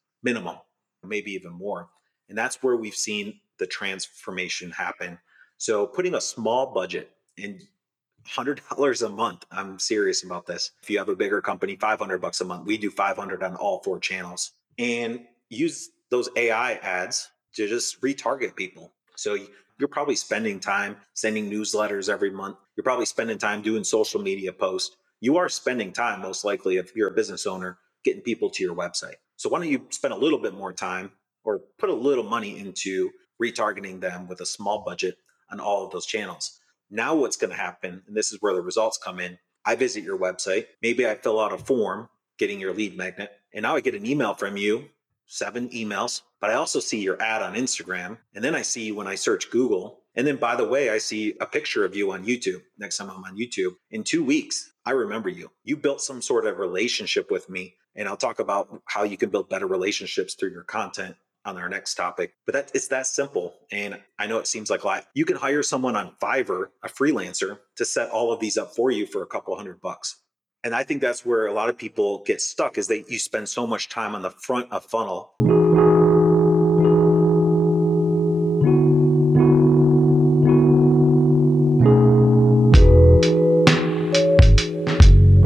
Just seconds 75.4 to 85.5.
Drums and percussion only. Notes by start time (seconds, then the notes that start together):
82.74 kick, closed hi-hat
83.23 closed hi-hat
83.67 snare, closed hi-hat
84.15 closed hi-hat
84.39 kick, closed hi-hat
84.58 closed hi-hat
84.87 snare
85.00 kick, closed hi-hat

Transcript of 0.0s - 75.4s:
minimum, maybe even more. And that's where we've seen the transformation happen. So putting a small budget and hundred dollars a month. I'm serious about this. If you have a bigger company, 500 bucks a month. We do 500 on all four channels and use those AI ads to just retarget people. So you're probably spending time sending newsletters every month. You're probably spending time doing social media posts. You are spending time, most likely, if you're a business owner, getting people to your website. So why don't you spend a little bit more time or put a little money into retargeting them with a small budget on all of those channels? Now, what's going to happen, and this is where the results come in. I visit your website. Maybe I fill out a form getting your lead magnet, and now I get an email from you, seven emails, but I also see your ad on Instagram. And then I see when I search Google. And then, by the way, I see a picture of you on YouTube next time I'm on YouTube. In two weeks, I remember you. You built some sort of relationship with me. And I'll talk about how you can build better relationships through your content on our next topic. But that it's that simple. And I know it seems like a lot. You can hire someone on Fiverr, a freelancer, to set all of these up for you for a couple hundred bucks. And I think that's where a lot of people get stuck is that you spend so much time on the front of funnel.